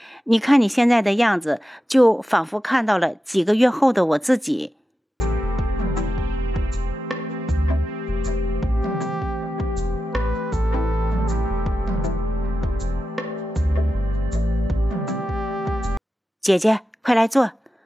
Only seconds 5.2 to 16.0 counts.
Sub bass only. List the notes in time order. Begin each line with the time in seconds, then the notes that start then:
Already playing: A1
5.42 E1
6.73 E1
7.49 D2
8.08 E1
8.25 E1
8.63 A1
9.76 E1
10.14 A1
10.52 A1
11.50 E1
12.80 E1
13.56 D2
13.94 G1
14.32 A1
14.70 A1
15.84 E1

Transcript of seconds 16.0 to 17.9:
姐姐，快来坐。